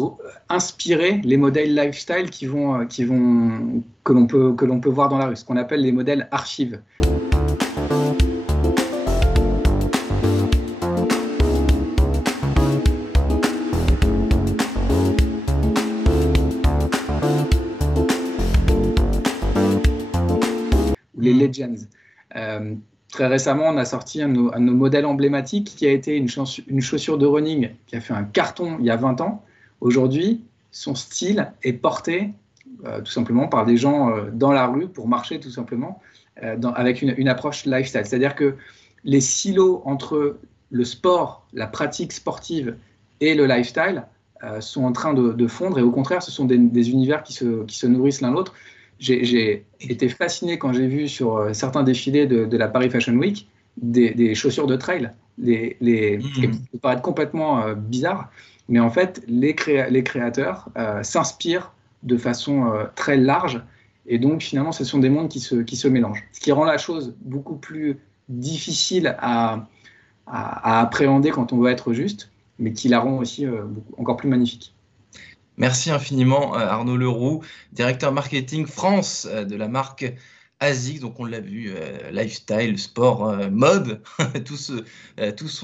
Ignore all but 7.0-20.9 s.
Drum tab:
HH |x-xxxxoxx-xxxxox|x-xxx-oxxxxxx-ox|x-xxxxoxx-xxx-ox|x-xxx-oxx-xxx-ox|
CP |----x-------x---|----x-------x---|----x-------x---|----x-------x---|
SD |----o-------o---|----o-------o---|----o-------o---|----o-------o---|
BD |o-o-----o------o|o-o-----o-----o-|o-o---o-o-o----o|o-o-----o-----o-|

HH |xxxxx-oxx-xxxxox|xxxxxxoxxxxxxxox|
CP |----x-------x---|----x-------x---|
SD |----o-------o---|----o-------o---|
BD |o-o-----o------o|o-o-----o-----o-|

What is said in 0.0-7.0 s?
inspirer les modèles lifestyle qui vont, euh, que l'on peut, peut voir dans la rue, ce qu'on appelle les modèles archives